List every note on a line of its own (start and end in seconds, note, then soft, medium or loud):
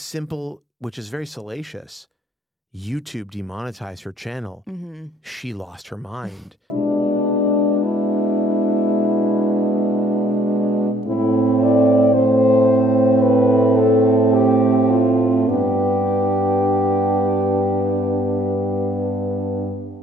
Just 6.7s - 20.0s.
6.71 10.90 B2 soft
6.71 10.90 G#3 soft
6.71 7.85 D4 soft
6.71 10.90 D4 soft
7.83 10.53 E4 medium
11.07 15.44 A2 soft
11.07 12.11 A3 soft
11.07 12.11 C4 soft
11.07 11.64 E4 medium
11.62 12.15 D5 medium
12.13 15.50 A3 soft
12.13 15.50 C4 medium
12.13 13.23 C5 medium
13.22 13.79 B4 medium
13.77 14.35 A4 medium
14.33 14.92 G4 medium
14.90 15.48 F4 soft
15.47 19.70 G2 soft
15.47 19.74 B3 soft
15.47 19.74 D4 soft
15.47 18.89 G4 medium